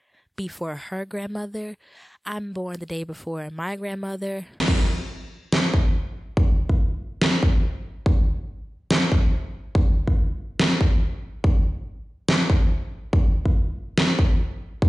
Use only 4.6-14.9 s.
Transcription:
4.68 kick, crash
5.52 snare
5.74 kick
6.37 kick
6.69 kick
7.22 snare
7.43 kick
8.06 kick
8.91 snare
9.12 kick
9.75 kick
10.07 kick
10.60 snare
10.81 kick
11.44 kick
12.29 snare
12.50 kick
13.13 kick
13.46 kick
13.98 snare
14.19 kick
14.82 kick

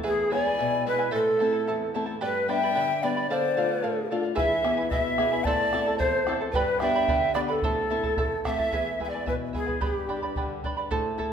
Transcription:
0.03 E2 E4 G#4 B4 E5 G#5
0.08 G#4
0.30 G#3 B3 E4 B4 D5 E5 G#5
0.46 E4 B4 G#5
0.59 B2 E4 B4 E5 G#5
0.86 G#3 B3 E4 B4 E5 G#5
0.99 E4 B4 G#5
1.11 A2 E4 A4 B4 C5 E5 A5
1.19 A4
1.39 A3 C4 E4 A4 E5 A5
1.53 E4 A4 A5
1.67 E2 E4 A4 E5 A5
1.94 A3 C4 E4 A4 E5 A5
2.06 E4 A4 A5
2.21 G2 G4 B4 D5 G5 B5
2.48 G3 B3 D4 B4 D5 E5 G5 B5
2.63 B4 D5 B5
2.75 D3 B4 D5 G5 B5
3.03 G3 B3 D4 B4 D5 G5 B5
3.16 B4 D5 B5
3.30 D3 A4 C5 D5 F5
3.57 A3 D4 F4 A4 D5 F5
3.69 D5 F5
3.83 A2 A4 D5 F5
4.11 A3 D4 F4 A4 D5 F5
4.23 D5 F5
4.35 E3 E4 G#4 B4 E5 G#5, bombo low
4.63 B3 E4 G#4 B4 E5 G#5, bombo rim
4.77 E4 B4 G#5
4.89 B2 E4 B4 D#5 E5 G#5, bombo low
5.00 E5
5.18 B3 E4 G#4 B4 E5 G#5, bombo rim
5.32 E4 B4 G#5
5.44 A2 E4 A4 C5 D5 E5 A5, bombo low
5.73 C4 E4 A4 E5 A5, bombo rim
5.87 E4 A4 A5
5.98 E2 E4 A4 C5 E5 A5, bombo low
6.26 C4 E4 A4 E5 A5, bombo rim
6.41 E4 A4 A5
6.52 G2 G4 B4 C5 G5, bombo low
6.56 B4 D5 B5
6.80 B3 D4 G4 B4 D5 E5 G5 G#5, bombo rim
6.84 B5
6.95 B4 D5 B5
7.08 D3 B4 D5 G5 B5, bombo low
7.34 B3 D4 G4 B4 D5 G5 B5, bombo rim
7.48 A4 B4 D5 B5
7.53 A4
7.62 A2 E4 A4 C5 E5 A5, bombo low
7.90 A3 C4 E4 A4 E5 A5
8.03 E4 A4 A5, bombo low
8.17 E2 E4 A4 E5 A5, bombo low
8.44 A3 C4 E4 A4 E5 F5 A5, bombo rim, bombo low
8.49 E5
8.58 E4 A4 A5, bombo low
8.72 E2 E4 G#4 B4 E5 G#5, bombo low
8.99 G#3 E4 B4 E5 G#5, bombo low
9.04 E5 G#5
9.09 D5
9.14 E4 B4 G#5
9.26 B2 E4 B4 E5 G#5, bombo low
9.53 G#3 E4 G#4 B4 E5 G#5, bombo low
9.67 E4 B4 G#5, bombo low
9.81 G2 G4 B4 D5 G5 B5, bombo low
10.09 D4 B4 D5 G5 B5, bombo low
10.22 B4 D5 B5
10.36 D3 B4 D5 G5 B5, bombo low
10.64 D4 B4 D5 G5 B5, bombo low
10.77 B4 D5 B5
10.91 A2 E4 A4 C5 E5 A5, bombo low
11.18 E4 A4 E5 A5, bombo low

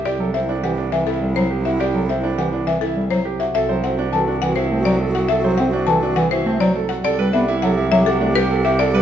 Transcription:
0.05 C2 E4 G4 D5
0.19 F#3 A4
0.34 C4 E4 E5
0.49 D4
0.63 E3 E4 G4 F#5
0.78 D4
0.92 E3 E5
0.97 E4
1.07 E4 A4
1.21 G3
1.27 E4
1.36 F#3 C5
1.51 G4
1.58 E4
1.65 F#4 E5
1.80 G4 D5
1.89 E4
1.94 F#3 A4
2.09 C4 E5
2.19 E4
2.23 D4
2.38 E3 G4 F#5
2.49 D4 E4
2.66 E3 E5
2.80 E4 A4
2.96 G3
3.10 F#3 E4 C5
3.25 G4
3.40 F#4 E5
3.54 C2 F#4 A4 E5
3.69 F#3 C5
3.83 C4 F#4 F#5
3.98 D4
4.12 E3 F#4 A4 A5
4.28 D4
4.42 E3 F#5
4.46 F#4
4.56 E4 C5
4.71 A3 C4
4.77 F#4
4.85 F#3 D5
5.01 A4
5.07 F#4
5.15 F#4 F#5
5.29 A4 E5
5.38 F#4
5.44 F#3 C5
5.58 C4 F#5
5.68 F#4
5.73 D4
5.87 E3 A4 A5
5.98 F#4
6.03 D4
6.16 E3 F#5
6.29 E4 F#4 C5
6.46 A3 C4
6.59 F#3 F#4 D5
6.75 A4
6.89 F#4 F#5
7.04 C2 G4 A4 D5
7.19 G3 B4
7.33 B3 D4 G4 E5
7.48 E4
7.62 F#3 G4 A4 F#5
7.78 E4
7.92 F#3 E5
7.96 G4
8.06 F#4 A4
8.20 A3 D4
8.27 G4
8.35 G3 G4 B4
8.50 A4
8.58 G4
8.65 G4 E5
8.79 A4 D5
8.88 G4
8.94 G3 B4

